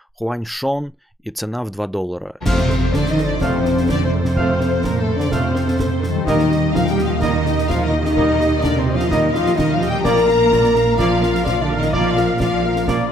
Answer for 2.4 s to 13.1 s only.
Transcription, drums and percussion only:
2.46 concert bass drum medium
2.46 snare medium
2.46 crash soft
2.46 crash medium
2.58 snare soft
2.70 snare soft
2.94 concert bass drum medium
2.94 snare medium
3.06 snare medium
3.18 snare medium
3.41 concert bass drum medium
3.41 snare medium
3.65 snare medium
3.77 snare medium
3.89 concert bass drum medium
3.89 snare medium
4.25 snare medium
4.36 concert bass drum medium
4.61 snare soft
4.84 concert bass drum medium
4.84 snare medium
5.20 snare soft
5.32 concert bass drum medium
5.32 snare medium
5.56 snare medium
5.68 snare medium
5.79 concert bass drum medium
5.79 snare medium
6.03 snare medium
6.27 concert bass drum medium
6.27 snare medium
6.39 snare medium
6.52 snare soft
6.75 concert bass drum medium
6.75 snare medium
6.87 snare medium
6.98 snare medium
7.22 concert bass drum medium
7.22 snare medium
7.46 snare medium
7.58 snare medium
7.70 concert bass drum medium
7.70 snare medium
8.05 snare medium
8.17 concert bass drum medium
8.41 snare soft
8.64 concert bass drum medium
8.64 snare medium
9.00 snare medium
9.11 concert bass drum medium
9.11 snare medium
9.35 snare medium
9.46 snare medium
9.59 concert bass drum medium
9.59 snare medium
9.82 snare medium
10.05 concert bass drum medium
10.05 snare medium
10.05 crash soft
10.16 snare medium
10.29 snare medium
10.52 concert bass drum medium
10.52 snare medium
10.64 snare medium
10.75 snare medium
10.99 concert bass drum medium
10.99 snare medium
11.23 snare medium
11.35 snare medium
11.46 concert bass drum medium
11.46 snare medium
11.82 snare medium
11.94 concert bass drum medium
12.17 snare soft
12.40 concert bass drum medium
12.40 snare medium
12.76 snare medium
12.88 concert bass drum medium
12.88 snare medium

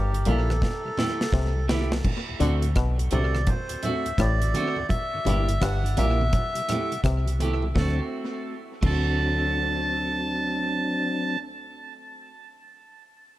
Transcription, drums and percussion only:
0.14 closed hi-hat soft
0.25 closed hi-hat medium
0.25 high conga medium
0.25 low conga medium
0.50 cross-stick medium
0.50 high conga medium
0.62 kick loud
0.62 snare medium
0.62 low conga medium
0.97 snare medium
0.97 high conga soft
0.97 low conga medium
1.21 snare medium
1.33 kick loud
1.33 snare medium
1.69 snare medium
1.69 high conga medium
1.91 snare medium
1.91 high conga medium
2.04 kick loud
2.04 crash medium
2.04 low conga medium
2.40 closed hi-hat medium
2.40 low conga medium
2.62 closed hi-hat medium
2.75 kick loud
2.75 cross-stick loud
2.75 closed hi-hat medium
2.75 high conga medium
2.99 closed hi-hat medium
3.11 closed hi-hat medium
3.11 high conga medium
3.11 low conga medium
3.35 cross-stick medium
3.35 high conga medium
3.47 kick loud
3.47 closed hi-hat medium
3.47 low conga medium
3.69 closed hi-hat medium
3.83 closed hi-hat medium
3.83 low conga medium
4.06 closed hi-hat soft
4.18 kick loud
4.18 cross-stick loud
4.18 closed hi-hat medium
4.42 closed hi-hat medium
4.54 closed hi-hat medium
4.54 high conga medium
4.76 high conga medium
4.89 kick medium
4.89 closed hi-hat medium
4.89 low conga medium
5.25 closed hi-hat medium
5.25 low conga medium
5.49 closed hi-hat medium
5.60 kick loud
5.60 cross-stick loud
5.60 closed hi-hat medium
5.60 high conga medium
5.86 closed hi-hat soft
5.97 closed hi-hat medium
5.97 high conga medium
5.97 low conga medium
6.21 high conga medium
6.33 kick loud
6.33 closed hi-hat medium
6.33 low conga medium
6.55 closed hi-hat medium
6.69 cross-stick medium
6.69 closed hi-hat medium
6.69 low conga medium
6.92 closed hi-hat soft
7.04 kick loud
7.04 cross-stick loud
7.04 closed hi-hat medium
7.28 closed hi-hat medium
7.40 closed hi-hat medium
7.40 high conga medium
7.62 high conga medium
7.75 kick loud
7.75 snare medium
7.75 low conga medium
8.82 kick loud
8.82 crash medium
8.82 low conga medium

